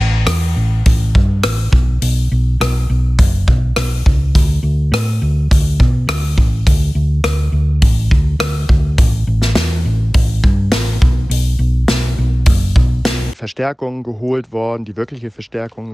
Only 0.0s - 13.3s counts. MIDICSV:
0, 0, Header, 1, 3, 480
1, 0, Start_track
1, 0, Key_signature, 2, "major"
1, 0, Tempo, 580833
1, 1663, Time_signature, 4, 2, 24, 8
1, 11019, End_track
2, 0, Start_track
2, 0, Title_t, "Fingered electric bass"
2, 0, Program_c, 0, 33
2, 0, Note_on_c, 0, 33, 75
2, 208, Note_off_c, 0, 33, 0
2, 215, Note_on_c, 0, 40, 74
2, 442, Note_off_c, 0, 40, 0
2, 465, Note_on_c, 0, 33, 74
2, 687, Note_off_c, 0, 33, 0
2, 711, Note_on_c, 0, 33, 88
2, 930, Note_off_c, 0, 33, 0
2, 952, Note_on_c, 0, 43, 69
2, 1171, Note_off_c, 0, 43, 0
2, 1190, Note_on_c, 0, 33, 65
2, 1410, Note_off_c, 0, 33, 0
2, 1420, Note_on_c, 0, 35, 76
2, 1644, Note_off_c, 0, 35, 0
2, 1667, Note_on_c, 0, 35, 76
2, 1888, Note_off_c, 0, 35, 0
2, 1913, Note_on_c, 0, 35, 72
2, 2131, Note_off_c, 0, 35, 0
2, 2151, Note_on_c, 0, 35, 73
2, 2370, Note_off_c, 0, 35, 0
2, 2393, Note_on_c, 0, 35, 74
2, 2611, Note_off_c, 0, 35, 0
2, 2633, Note_on_c, 0, 30, 82
2, 2851, Note_off_c, 0, 30, 0
2, 2871, Note_on_c, 0, 35, 70
2, 3089, Note_off_c, 0, 35, 0
2, 3108, Note_on_c, 0, 35, 67
2, 3328, Note_off_c, 0, 35, 0
2, 3358, Note_on_c, 0, 37, 74
2, 3574, Note_off_c, 0, 37, 0
2, 3595, Note_on_c, 0, 38, 75
2, 3812, Note_off_c, 0, 38, 0
2, 3824, Note_on_c, 0, 38, 71
2, 4046, Note_off_c, 0, 38, 0
2, 4063, Note_on_c, 0, 45, 82
2, 4285, Note_off_c, 0, 45, 0
2, 4310, Note_on_c, 0, 38, 74
2, 4529, Note_off_c, 0, 38, 0
2, 4553, Note_on_c, 0, 38, 90
2, 4770, Note_off_c, 0, 38, 0
2, 4788, Note_on_c, 0, 47, 69
2, 5008, Note_off_c, 0, 47, 0
2, 5020, Note_on_c, 0, 38, 75
2, 5243, Note_off_c, 0, 38, 0
2, 5266, Note_on_c, 0, 33, 72
2, 5487, Note_off_c, 0, 33, 0
2, 5508, Note_on_c, 0, 38, 78
2, 5728, Note_off_c, 0, 38, 0
2, 5744, Note_on_c, 0, 38, 69
2, 5966, Note_off_c, 0, 38, 0
2, 5981, Note_on_c, 0, 38, 70
2, 6204, Note_off_c, 0, 38, 0
2, 6217, Note_on_c, 0, 38, 73
2, 6442, Note_off_c, 0, 38, 0
2, 6460, Note_on_c, 0, 33, 86
2, 6684, Note_off_c, 0, 33, 0
2, 6705, Note_on_c, 0, 38, 67
2, 6926, Note_off_c, 0, 38, 0
2, 6935, Note_on_c, 0, 38, 66
2, 7161, Note_off_c, 0, 38, 0
2, 7180, Note_on_c, 0, 38, 72
2, 7404, Note_off_c, 0, 38, 0
2, 7420, Note_on_c, 0, 33, 76
2, 7644, Note_off_c, 0, 33, 0
2, 7662, Note_on_c, 0, 33, 72
2, 7885, Note_off_c, 0, 33, 0
2, 7903, Note_on_c, 0, 40, 78
2, 8125, Note_off_c, 0, 40, 0
2, 8144, Note_on_c, 0, 33, 72
2, 8366, Note_off_c, 0, 33, 0
2, 8381, Note_on_c, 0, 33, 88
2, 8604, Note_off_c, 0, 33, 0
2, 8624, Note_on_c, 0, 43, 71
2, 8846, Note_off_c, 0, 43, 0
2, 8869, Note_on_c, 0, 33, 71
2, 9089, Note_off_c, 0, 33, 0
2, 9107, Note_on_c, 0, 35, 72
2, 9328, Note_off_c, 0, 35, 0
2, 9335, Note_on_c, 0, 35, 75
2, 9561, Note_off_c, 0, 35, 0
2, 9577, Note_on_c, 0, 35, 77
2, 9803, Note_off_c, 0, 35, 0
2, 9824, Note_on_c, 0, 35, 73
2, 10047, Note_off_c, 0, 35, 0
2, 10068, Note_on_c, 0, 35, 67
2, 10289, Note_off_c, 0, 35, 0
2, 10298, Note_on_c, 0, 30, 84
2, 10523, Note_off_c, 0, 30, 0
2, 10545, Note_on_c, 0, 35, 77
2, 10768, Note_off_c, 0, 35, 0
2, 10781, Note_on_c, 0, 35, 70
2, 11005, Note_off_c, 0, 35, 0
2, 11019, End_track
3, 0, Start_track
3, 0, Title_t, "Drums"
3, 220, Note_on_c, 9, 37, 91
3, 220, Note_on_c, 9, 46, 45
3, 303, Note_off_c, 9, 37, 0
3, 303, Note_off_c, 9, 46, 0
3, 707, Note_on_c, 9, 46, 39
3, 711, Note_on_c, 9, 36, 90
3, 790, Note_off_c, 9, 46, 0
3, 794, Note_off_c, 9, 36, 0
3, 950, Note_on_c, 9, 36, 75
3, 1033, Note_off_c, 9, 36, 0
3, 1186, Note_on_c, 9, 37, 93
3, 1186, Note_on_c, 9, 46, 49
3, 1269, Note_off_c, 9, 37, 0
3, 1269, Note_off_c, 9, 46, 0
3, 1426, Note_on_c, 9, 36, 84
3, 1509, Note_off_c, 9, 36, 0
3, 1668, Note_on_c, 9, 46, 45
3, 1750, Note_off_c, 9, 46, 0
3, 2159, Note_on_c, 9, 37, 92
3, 2159, Note_on_c, 9, 46, 39
3, 2242, Note_off_c, 9, 37, 0
3, 2242, Note_off_c, 9, 46, 0
3, 2634, Note_on_c, 9, 36, 90
3, 2638, Note_on_c, 9, 46, 37
3, 2717, Note_off_c, 9, 36, 0
3, 2721, Note_off_c, 9, 46, 0
3, 2874, Note_on_c, 9, 36, 77
3, 2956, Note_off_c, 9, 36, 0
3, 3110, Note_on_c, 9, 37, 97
3, 3110, Note_on_c, 9, 46, 44
3, 3193, Note_off_c, 9, 37, 0
3, 3193, Note_off_c, 9, 46, 0
3, 3356, Note_on_c, 9, 36, 69
3, 3438, Note_off_c, 9, 36, 0
3, 3596, Note_on_c, 9, 36, 89
3, 3598, Note_on_c, 9, 46, 44
3, 3678, Note_off_c, 9, 36, 0
3, 3680, Note_off_c, 9, 46, 0
3, 4080, Note_on_c, 9, 37, 91
3, 4080, Note_on_c, 9, 46, 45
3, 4163, Note_off_c, 9, 37, 0
3, 4163, Note_off_c, 9, 46, 0
3, 4556, Note_on_c, 9, 36, 88
3, 4564, Note_on_c, 9, 46, 44
3, 4638, Note_off_c, 9, 36, 0
3, 4647, Note_off_c, 9, 46, 0
3, 4792, Note_on_c, 9, 36, 74
3, 4875, Note_off_c, 9, 36, 0
3, 5031, Note_on_c, 9, 37, 98
3, 5031, Note_on_c, 9, 46, 50
3, 5114, Note_off_c, 9, 37, 0
3, 5114, Note_off_c, 9, 46, 0
3, 5270, Note_on_c, 9, 36, 71
3, 5352, Note_off_c, 9, 36, 0
3, 5510, Note_on_c, 9, 36, 91
3, 5511, Note_on_c, 9, 46, 45
3, 5592, Note_off_c, 9, 36, 0
3, 5594, Note_off_c, 9, 46, 0
3, 5984, Note_on_c, 9, 37, 86
3, 5984, Note_on_c, 9, 46, 43
3, 6066, Note_off_c, 9, 37, 0
3, 6066, Note_off_c, 9, 46, 0
3, 6460, Note_on_c, 9, 46, 39
3, 6464, Note_on_c, 9, 36, 84
3, 6543, Note_off_c, 9, 46, 0
3, 6546, Note_off_c, 9, 36, 0
3, 6704, Note_on_c, 9, 36, 76
3, 6787, Note_off_c, 9, 36, 0
3, 6943, Note_on_c, 9, 37, 103
3, 6943, Note_on_c, 9, 46, 44
3, 7025, Note_off_c, 9, 37, 0
3, 7025, Note_off_c, 9, 46, 0
3, 7183, Note_on_c, 9, 36, 75
3, 7265, Note_off_c, 9, 36, 0
3, 7423, Note_on_c, 9, 36, 92
3, 7424, Note_on_c, 9, 46, 41
3, 7506, Note_off_c, 9, 36, 0
3, 7506, Note_off_c, 9, 46, 0
3, 7782, Note_on_c, 9, 38, 26
3, 7864, Note_off_c, 9, 38, 0
3, 7896, Note_on_c, 9, 38, 88
3, 7896, Note_on_c, 9, 46, 39
3, 7978, Note_off_c, 9, 38, 0
3, 7978, Note_off_c, 9, 46, 0
3, 8380, Note_on_c, 9, 46, 42
3, 8384, Note_on_c, 9, 36, 89
3, 8462, Note_off_c, 9, 46, 0
3, 8467, Note_off_c, 9, 36, 0
3, 8625, Note_on_c, 9, 36, 78
3, 8708, Note_off_c, 9, 36, 0
3, 8856, Note_on_c, 9, 38, 94
3, 8856, Note_on_c, 9, 46, 49
3, 8939, Note_off_c, 9, 38, 0
3, 8939, Note_off_c, 9, 46, 0
3, 9105, Note_on_c, 9, 36, 93
3, 9188, Note_off_c, 9, 36, 0
3, 9347, Note_on_c, 9, 46, 43
3, 9430, Note_off_c, 9, 46, 0
3, 9819, Note_on_c, 9, 38, 94
3, 9819, Note_on_c, 9, 46, 45
3, 9902, Note_off_c, 9, 38, 0
3, 9902, Note_off_c, 9, 46, 0
3, 10295, Note_on_c, 9, 46, 43
3, 10301, Note_on_c, 9, 36, 92
3, 10377, Note_off_c, 9, 46, 0
3, 10383, Note_off_c, 9, 36, 0
3, 10543, Note_on_c, 9, 36, 75
3, 10625, Note_off_c, 9, 36, 0
3, 10786, Note_on_c, 9, 38, 101
3, 10786, Note_on_c, 9, 46, 44
3, 10869, Note_off_c, 9, 38, 0
3, 10869, Note_off_c, 9, 46, 0
3, 11019, End_track
0, 0, End_of_file